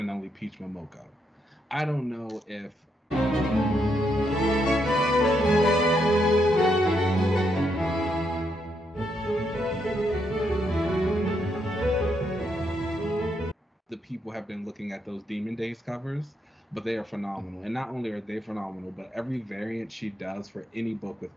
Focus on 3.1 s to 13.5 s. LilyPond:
<<
  \new Staff \with { instrumentName = "Violin section" } { \time 6/8 \key cis \phrygian \tempo 4. = 104 c''8 ees''16 c''16 a'8 gis'4. | \key e \mixolydian e''4 cis'''8 b''4 a''8 | gis''8 b''4 gis''4. | fis''8. e''16 fis''8 gis''8 fis''8 cis''8 |
e''4. r4. | a''8 a''8 a''8 a''8 a''8 a''8 | a''8 a''8 a''8 gis''8 gis''8 gis''8 | fis''8 fis''8 fis''8 fis''8 fis''8 fis''8 |
a''8 a''8 a''8 b''8 b''8 b''8 | }
  \new Staff \with { instrumentName = "Violin section" } { \time 6/8 \key cis \phrygian ees'8 ges'16 ees'16 cis'8 cis'4. | \key e \mixolydian a'4 e''8 d''4 cis''8 | b'8 d''4 b'4. | a'8. gis'16 a'8 b'8 a'8 e'8 |
gis'4. r4. | cis''4. e''4. | d''2. | cis''2. |
e''2~ e''16 r8. | }
  \new Staff \with { instrumentName = "Viola section" } { \time 6/8 \key cis \phrygian c'8 ees'16 c'16 a8 gis4. | \key e \mixolydian e'4 cis''8 b'4 a'8 | gis'8 b'4 gis'4. | fis'8. e'16 fis'8 gis'8 fis'8 cis'8 |
e'4. r4. | a'8. gis'16 a'8 b'8. a'16 gis'8 | fis'8 a'16 gis'16 fis'8 e'8 fis'8 gis'8 | a'8. gis'16 a'8 b'8 gis'8 fis'8 |
e'4. gis'8 a'8 b'8 | }
  \new Staff \with { instrumentName = "Cello section" } { \clef bass \time 6/8 \key cis \phrygian c8 ees16 c16 a,8 gis,4. | \key e \mixolydian e4 cis'8 b4 a8 | gis8 b4 gis4. | fis8. e16 fis8 gis8 fis8 cis8 |
e4. r4. | a8. gis16 a8 b8. a16 gis8 | fis8 a16 gis16 fis8 e8 fis8 gis8 | a8. gis16 a8 b8 gis8 fis8 |
e4. gis8 a8 b8 | }
  \new Staff \with { instrumentName = "Double bass section" } { \clef bass \time 6/8 \key cis \phrygian c,8 c,8 c,8 cis,8 cis,8 cis,8 | \key e \mixolydian cis,4. d,4. | e,2. | fis,2. |
e,2~ e,8 r8 | a,,8 a,,8 a,,8 fis,,8 fis,,8 fis,,8 | d,8 d,8 d,8 e,8 e,8 e,8 | fis,8 fis,8 fis,8 d,8 d,8 d,8 |
e,8 e,8 e,8 e,8 e,8 e,8 | }
>>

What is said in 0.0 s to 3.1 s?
and only Peach Momoko. I don't know if